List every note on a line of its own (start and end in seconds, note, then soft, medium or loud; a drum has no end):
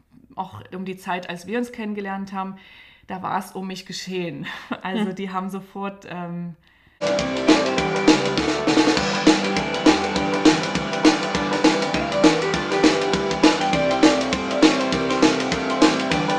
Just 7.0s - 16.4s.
7.00 7.12 B1 medium
7.00 7.16 G2 medium
7.00 7.16 E3 loud
7.00 7.17 D5 loud
7.05 7.16 E3 soft
7.05 7.18 G3 medium
7.05 7.18 B3 soft
7.05 7.18 G4 medium
7.05 7.13 B4 medium
7.05 7.13 D5 medium
7.05 7.14 F#5 medium
7.05 ride medium
7.17 7.42 C2 medium
7.17 7.47 C3 medium
7.17 7.35 E3 medium
7.17 7.47 G3 loud
7.17 7.36 A3 medium
7.17 7.36 E4 medium
7.17 7.34 G4 medium
7.17 7.28 C5 medium
7.17 7.28 E5 medium
7.17 7.29 G5 medium
7.17 kick loud
7.17 ride medium
7.34 7.48 E4 medium
7.34 7.48 G4 medium
7.34 7.42 C5 medium
7.34 7.43 E5 medium
7.34 7.43 A5 medium
7.34 ride medium
7.39 7.47 A3 medium
7.47 7.71 A2 medium
7.47 7.65 C3 medium
7.47 7.66 E3 medium
7.47 7.76 G3 medium
7.47 7.66 A3 medium
7.47 7.66 E4 medium
7.47 7.64 G4 medium
7.47 7.64 A4 medium
7.47 7.58 C5 loud
7.47 7.65 D5 medium
7.47 7.58 E5 loud
7.47 7.59 G5 loud
7.47 snare loud
7.47 ride medium
7.65 7.79 E4 medium
7.65 7.76 G4 medium
7.65 7.78 G4 medium
7.65 7.72 C5 medium
7.65 7.77 C5 medium
7.65 7.73 E5 medium
7.65 7.73 A5 medium
7.65 ride medium
7.69 7.78 A3 soft
7.76 8.01 G1 medium
7.76 7.95 G2 medium
7.76 7.96 D3 medium
7.76 7.96 E3 medium
7.76 7.96 G3 medium
7.76 7.95 B3 loud
7.76 8.35 G4 loud
7.76 7.94 G4 medium
7.76 7.88 B4 medium
7.76 7.88 D5 medium
7.76 7.89 G5 loud
7.76 kick loud
7.76 ride medium
7.94 8.08 E3 soft
7.94 8.08 G3 medium
7.94 8.08 B3 medium
7.94 8.07 G4 medium
7.94 8.02 B4 loud
7.94 8.03 D5 loud
7.94 8.03 G5 loud
7.94 ride medium
8.07 8.31 C#2 medium
8.07 8.25 G2 medium
8.07 8.26 D3 medium
8.07 8.26 E3 medium
8.07 8.26 G3 medium
8.07 8.25 B3 medium
8.07 8.24 G4 medium
8.07 8.18 B4 medium
8.07 8.18 D5 medium
8.07 8.18 G5 medium
8.07 snare loud
8.07 ride medium
8.24 8.38 G3 medium
8.24 8.38 B3 medium
8.24 8.37 G4 medium
8.24 8.32 B4 medium
8.24 8.32 D5 medium
8.24 8.33 G5 medium
8.24 ride medium
8.36 8.60 D2 medium
8.36 8.66 D3 medium
8.36 8.55 F#3 medium
8.36 8.56 A3 medium
8.36 8.56 B3 medium
8.36 8.47 A4 medium
8.36 8.48 D5 medium
8.36 8.48 F#5 medium
8.36 kick loud
8.36 snare medium
8.41 8.54 F#4 medium
8.47 snare medium
8.54 8.68 B3 medium
8.54 8.67 F#4 medium
8.54 8.62 A4 medium
8.54 8.62 D5 medium
8.54 8.62 A5 medium
8.58 8.67 A3 soft
8.65 8.91 C3 medium
8.65 8.85 D3 medium
8.65 8.85 F#3 loud
8.65 8.85 A3 medium
8.65 8.85 B3 loud
8.65 8.77 A4 loud
8.65 8.77 D5 loud
8.65 8.78 F#5 loud
8.65 snare medium
8.70 8.84 F#4 loud
8.77 snare loud
8.83 8.97 B3 medium
8.83 8.97 F#4 medium
8.83 8.91 A4 medium
8.83 8.92 D5 medium
8.83 8.92 F#5 loud
8.83 snare loud
8.88 8.98 A3 medium
8.95 9.20 G1 medium
8.95 9.15 G2 medium
8.95 9.15 D3 medium
8.95 9.15 E3 loud
8.95 9.15 G3 loud
8.95 9.15 B3 loud
8.95 9.14 G4 loud
8.95 9.07 B4 loud
8.95 9.07 D5 loud
8.95 9.08 G5 loud
8.95 kick loud
8.95 crash loud
9.13 9.27 G3 medium
9.13 9.27 B3 medium
9.13 9.27 G4 medium
9.13 9.21 B4 loud
9.13 9.21 D5 loud
9.13 9.22 G5 loud
9.13 ride medium
9.18 9.27 E3 soft
9.25 9.50 G1 medium
9.25 9.44 G2 medium
9.25 9.44 D3 medium
9.25 9.45 E3 medium
9.25 9.45 G3 medium
9.25 9.45 B3 medium
9.25 9.36 B4 medium
9.25 9.44 B4 medium
9.25 9.37 D5 medium
9.25 9.37 G5 medium
9.25 snare loud
9.25 ride medium
9.29 9.43 G4 medium
9.43 9.56 G3 soft
9.43 9.57 B3 soft
9.43 9.56 G4 medium
9.43 9.51 B4 medium
9.43 9.51 D5 medium
9.43 9.52 G5 medium
9.43 ride medium
9.48 9.55 E3 soft
9.55 9.79 D2 medium
9.55 9.85 G2 medium
9.55 9.74 E3 medium
9.55 9.74 G3 medium
9.55 9.73 B3 medium
9.55 9.74 A4 medium
9.55 9.66 B4 medium
9.55 9.67 D5 medium
9.55 9.67 G5 medium
9.55 kick loud
9.55 ride medium
9.59 9.72 G4 medium
9.73 9.85 E3 soft
9.73 9.86 G3 medium
9.73 9.86 B3 medium
9.73 9.86 G4 medium
9.73 9.81 B4 medium
9.73 9.86 B4 medium
9.73 9.81 D5 medium
9.73 9.82 G5 medium
9.73 ride medium
9.85 10.09 E2 medium
9.85 10.04 G2 medium
9.85 10.04 D3 medium
9.85 10.04 E3 medium
9.85 10.04 G3 medium
9.85 10.03 B3 medium
9.85 10.04 G4 medium
9.85 10.01 G4 medium
9.85 9.96 B4 loud
9.85 9.97 D5 loud
9.85 9.97 G5 loud
9.85 snare loud
9.85 ride medium
10.03 10.15 E3 soft
10.03 10.15 G3 medium
10.03 10.16 B3 medium
10.03 10.15 G4 medium
10.03 10.16 A4 medium
10.03 10.11 B4 medium
10.03 10.11 D5 medium
10.03 10.11 F#5 medium
10.03 ride medium
10.15 10.39 G1 medium
10.15 10.33 G2 medium
10.15 10.34 D3 medium
10.15 10.34 E3 medium
10.15 10.33 G3 medium
10.15 10.32 B3 medium
10.15 11.03 G4 loud
10.15 10.31 G4 medium
10.15 10.26 B4 loud
10.15 10.26 D5 medium
10.15 10.27 G5 loud
10.15 kick loud
10.15 ride medium
10.32 10.45 E3 soft
10.32 10.45 G3 medium
10.32 10.46 B3 soft
10.32 10.45 G4 medium
10.32 10.40 B4 loud
10.32 10.41 D5 loud
10.32 10.41 G5 loud
10.32 ride medium
10.44 10.69 G1 medium
10.44 10.63 G2 medium
10.44 10.63 D3 medium
10.44 10.63 E3 medium
10.44 10.64 G3 medium
10.44 10.62 B3 medium
10.44 10.61 G4 medium
10.44 10.56 B4 medium
10.44 10.56 D5 medium
10.44 10.56 E5 medium
10.44 snare loud
10.44 ride medium
10.62 10.74 E3 medium
10.62 10.75 G3 soft
10.62 10.76 B3 medium
10.62 10.75 G4 medium
10.62 10.70 B4 medium
10.62 10.70 D5 medium
10.62 10.71 G5 loud
10.62 ride medium
10.74 10.98 D2 medium
10.74 11.03 G2 medium
10.74 10.93 E3 medium
10.74 10.93 G3 medium
10.74 10.92 B3 medium
10.74 10.91 G4 medium
10.74 10.85 B4 medium
10.74 10.86 D5 medium
10.74 10.86 G5 medium
10.74 kick loud
10.74 ride medium
10.92 11.04 E3 medium
10.92 11.05 G3 medium
10.92 11.05 B3 medium
10.92 11.05 G4 medium
10.92 11.00 B4 loud
10.92 11.00 D5 medium
10.92 11.01 G5 loud
10.92 ride medium
11.03 11.28 E2 medium
11.03 11.22 G2 loud
11.03 11.23 D3 loud
11.03 11.23 E3 loud
11.03 11.23 G3 loud
11.03 11.22 B3 loud
11.03 11.21 G4 loud
11.03 11.15 B4 loud
11.03 11.15 D5 loud
11.03 11.16 G5 loud
11.03 snare loud
11.03 ride medium
11.21 11.34 E3 soft
11.21 11.35 G3 medium
11.21 11.35 B3 medium
11.21 11.35 G4 medium
11.21 11.29 B4 medium
11.21 11.30 D5 medium
11.21 11.30 E5 loud
11.21 ride medium
11.34 11.58 G1 medium
11.34 11.52 G2 loud
11.34 11.53 D3 loud
11.34 11.53 E3 medium
11.34 11.53 G3 loud
11.34 11.52 B3 loud
11.34 11.50 G4 loud
11.34 11.45 B4 loud
11.34 11.45 D5 loud
11.34 11.46 A5 loud
11.34 kick loud
11.34 ride medium
11.51 11.64 E3 soft
11.51 11.64 G3 medium
11.51 11.65 B3 medium
11.51 11.64 G4 medium
11.51 11.59 B4 loud
11.51 11.60 D5 loud
11.51 11.60 A5 loud
11.51 snare soft
11.51 ride medium
11.64 11.88 G1 loud
11.64 11.82 G2 loud
11.64 11.82 D3 loud
11.64 11.83 E3 medium
11.64 11.82 G3 medium
11.64 11.81 B3 loud
11.64 11.80 G4 loud
11.64 11.75 B4 medium
11.64 11.75 D5 medium
11.64 11.76 G5 loud
11.64 snare loud
11.64 ride medium
11.81 11.92 E3 medium
11.81 11.93 G3 medium
11.81 11.95 B3 medium
11.81 11.94 G4 medium
11.81 11.89 B4 medium
11.81 11.90 D5 medium
11.81 11.90 G5 loud
11.81 ride medium
11.93 12.17 D2 loud
11.93 12.23 G2 medium
11.93 12.12 E3 medium
11.93 12.12 G3 medium
11.93 12.11 B3 medium
11.93 12.10 G4 medium
11.93 12.04 B4 medium
11.93 12.05 D5 medium
11.93 12.11 F5 medium
11.93 12.05 G5 medium
11.93 kick loud
11.93 ride medium
12.11 12.23 E3 soft
12.11 12.23 G3 soft
12.11 12.24 B3 soft
12.11 12.24 G4 medium
12.11 12.19 B4 medium
12.11 12.24 D5 medium
12.11 12.19 D5 medium
12.11 12.20 G5 medium
12.11 ride medium
12.23 12.47 E2 loud
12.23 12.41 G2 medium
12.23 12.42 D3 medium
12.23 12.42 E3 medium
12.23 12.42 G3 medium
12.23 12.40 B3 medium
12.23 12.39 G4 medium
12.23 12.41 A#4 medium
12.23 12.34 B4 loud
12.23 12.35 D5 medium
12.23 12.35 G5 loud
12.23 snare loud
12.23 ride medium
12.40 12.52 E3 soft
12.40 12.53 G3 medium
12.40 12.53 B3 medium
12.40 12.53 G4 medium
12.40 12.54 G4 loud
12.40 12.49 B4 medium
12.40 12.49 D5 medium
12.40 12.50 G5 medium
12.40 ride medium
12.53 12.77 G1 medium
12.53 12.71 G2 medium
12.53 12.71 D3 medium
12.53 12.72 E3 medium
12.53 12.72 G3 medium
12.53 12.71 B3 medium
12.53 12.71 F4 medium
12.53 12.69 G4 medium
12.53 12.64 B4 medium
12.53 12.65 D5 medium
12.53 12.65 A5 loud
12.53 kick loud
12.53 ride medium
12.70 12.83 E3 soft
12.70 12.83 G3 soft
12.70 12.84 B3 medium
12.70 12.83 G4 medium
12.70 13.29 G4 loud
12.70 12.79 B4 loud
12.70 12.79 D5 medium
12.70 12.80 G5 loud
12.70 snare soft
12.70 ride medium
12.83 13.07 G1 medium
12.83 13.01 G2 medium
12.83 13.01 D3 medium
12.83 13.02 E3 medium
12.83 13.01 G3 medium
12.83 13.00 B3 medium
12.83 12.99 G4 medium
12.83 12.94 B4 medium
12.83 12.94 D5 medium
12.83 12.95 G5 medium
12.83 snare loud
12.83 ride medium
13.00 13.11 E3 soft
13.00 13.12 G3 soft
13.00 13.13 B3 medium
13.00 13.13 G4 medium
13.00 13.08 B4 medium
13.00 13.09 D5 medium
13.00 13.09 F#5 medium
13.00 ride medium
13.12 13.37 D2 medium
13.12 13.41 G2 medium
13.12 13.30 E3 medium
13.12 13.31 G3 medium
13.12 13.30 B3 medium
13.12 13.29 G4 medium
13.12 13.24 B4 medium
13.12 13.24 D5 medium
13.12 13.24 E5 loud
13.12 kick loud
13.12 ride medium
13.30 13.43 E3 medium
13.30 13.43 G3 medium
13.30 13.43 B3 medium
13.30 13.43 G4 medium
13.30 13.38 B4 medium
13.30 13.38 D5 medium
13.30 13.39 G5 loud
13.30 kick medium
13.30 ride medium
13.43 13.66 E2 loud
13.43 13.61 G2 medium
13.43 13.61 D3 medium
13.43 13.61 E3 loud
13.43 13.61 G3 medium
13.43 13.60 B3 medium
13.43 13.59 G4 medium
13.43 13.54 B4 loud
13.43 13.54 D5 loud
13.43 13.54 E5 loud
13.43 snare loud
13.43 ride medium
13.60 13.72 E3 soft
13.60 13.74 G3 medium
13.60 13.73 B3 medium
13.60 13.73 G4 medium
13.60 13.68 B4 medium
13.60 13.68 D5 medium
13.60 13.72 G5 medium
13.60 13.69 G5 medium
13.60 ride medium
13.72 13.96 C2 medium
13.72 13.91 C3 medium
13.72 13.91 E3 medium
13.72 14.03 G3 loud
13.72 13.91 A3 medium
13.72 13.91 E4 medium
13.72 13.89 G4 medium
13.72 13.83 C5 medium
13.72 13.90 D5 loud
13.72 13.83 E5 medium
13.72 13.84 G5 loud
13.72 kick loud
13.72 ride medium
13.90 14.03 E4 soft
13.90 14.03 G4 soft
13.90 13.98 C5 loud
13.90 13.98 E5 medium
13.90 14.02 G5 medium
13.90 13.98 G5 loud
13.90 ride medium
13.94 14.03 A3 soft
14.01 14.26 C2 medium
14.01 14.21 C3 medium
14.01 14.21 E3 medium
14.01 14.21 A3 medium
14.01 14.21 E4 medium
14.01 14.19 G4 medium
14.01 14.13 C5 medium
14.01 14.20 D5 medium
14.01 14.13 E5 medium
14.01 14.14 G5 medium
14.01 snare loud
14.01 ride medium
14.19 14.32 A3 soft
14.19 14.33 E4 soft
14.19 14.32 G4 medium
14.19 14.27 C5 medium
14.19 14.32 C#5 loud
14.19 14.28 E5 medium
14.19 14.28 G5 medium
14.19 ride medium
14.32 14.56 G2 medium
14.32 14.62 C3 medium
14.32 14.50 E3 medium
14.32 14.51 A3 medium
14.32 14.51 E4 medium
14.32 14.49 G4 medium
14.32 14.43 C5 medium
14.32 14.50 C5 loud
14.32 14.43 E5 medium
14.32 14.44 G5 medium
14.32 kick loud
14.32 ride medium
14.49 14.63 E4 medium
14.49 14.62 G4 medium
14.49 14.57 C5 medium
14.49 14.62 D5 medium
14.49 14.57 E5 medium
14.49 14.58 G5 medium
14.49 ride medium
14.53 14.62 A3 soft
14.62 14.85 A2 medium
14.62 14.80 C3 medium
14.62 14.80 E3 medium
14.62 14.91 G3 loud
14.62 14.81 A3 medium
14.62 14.80 E4 medium
14.62 14.79 G4 medium
14.62 14.73 C5 loud
14.62 14.79 C#5 medium
14.62 14.73 E5 loud
14.62 14.73 G5 loud
14.62 snare loud
14.62 ride medium
14.79 14.92 A3 medium
14.79 14.92 E4 medium
14.79 14.92 G4 medium
14.79 14.87 C5 medium
14.79 14.92 C5 medium
14.79 14.87 E5 medium
14.79 14.88 A5 medium
14.79 ride medium
14.91 15.15 C2 medium
14.91 15.10 C3 medium
14.91 15.10 E3 medium
14.91 15.23 G3 loud
14.91 15.10 A3 medium
14.91 15.10 E4 loud
14.91 15.08 G4 medium
14.91 15.09 A#4 medium
14.91 15.02 C5 medium
14.91 15.03 E5 medium
14.91 15.03 G5 loud
14.91 kick loud
14.91 ride medium
15.09 15.21 A3 soft
15.09 15.22 E4 medium
15.09 15.22 G4 medium
15.09 15.17 C5 loud
15.09 15.22 C5 medium
15.09 15.17 E5 loud
15.09 15.17 G5 loud
15.09 snare soft
15.09 ride medium
15.21 15.45 C2 medium
15.21 15.39 C3 medium
15.21 15.40 E3 medium
15.21 15.40 A3 medium
15.21 15.40 E4 loud
15.21 15.38 G4 medium
15.21 15.39 A#4 loud
15.21 15.33 E5 medium
15.21 15.33 A5 medium
15.21 snare loud
15.21 ride medium
15.39 15.51 A3 soft
15.39 15.52 E4 soft
15.39 15.52 G4 medium
15.39 15.47 C5 medium
15.39 15.47 E5 medium
15.39 15.47 F#5 medium
15.39 ride medium
15.50 15.75 G2 medium
15.50 15.80 C3 medium
15.50 15.69 E3 medium
15.50 15.70 A3 medium
15.50 15.70 E4 medium
15.50 15.69 A#4 medium
15.50 15.62 C5 medium
15.50 15.62 E5 medium
15.50 15.63 A5 medium
15.50 kick loud
15.50 ride medium
15.55 15.68 G4 medium
15.68 15.81 A3 soft
15.68 15.82 E4 medium
15.68 15.81 G4 medium
15.68 15.76 C5 medium
15.68 15.99 C5 loud
15.68 15.77 E5 medium
15.68 15.77 G5 medium
15.68 ride medium
15.80 16.05 A2 medium
15.80 15.99 C3 medium
15.80 15.99 E3 medium
15.80 16.09 G3 medium
15.80 16.00 A3 medium
15.80 15.99 E4 medium
15.80 15.98 G4 medium
15.80 15.92 C5 loud
15.80 15.92 E5 medium
15.80 15.92 G5 loud
15.80 snare loud
15.80 ride medium
15.98 16.12 A3 soft
15.98 16.12 E4 medium
15.98 16.11 G4 medium
15.98 16.06 C5 medium
15.98 16.06 E5 medium
15.98 16.07 G5 medium
15.98 ride medium
16.10 16.34 G1 medium
16.10 16.29 G2 medium
16.10 16.29 D3 medium
16.10 16.29 E3 medium
16.10 16.29 G3 medium
16.10 16.29 B3 loud
16.10 16.27 G4 loud
16.10 16.21 B4 loud
16.10 16.22 D5 loud
16.10 16.22 G5 loud
16.10 kick loud
16.10 ride medium
16.28 16.39 E3 soft
16.28 16.39 G3 soft
16.28 16.39 B3 medium
16.28 16.39 G4 medium
16.28 16.36 B4 loud
16.28 16.36 D5 loud
16.28 16.37 G5 loud
16.28 ride medium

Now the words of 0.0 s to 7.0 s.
auch um die Zeit, als wir uns kennengelernt haben, da war es um mich geschehen. Also die haben sofort, ähm,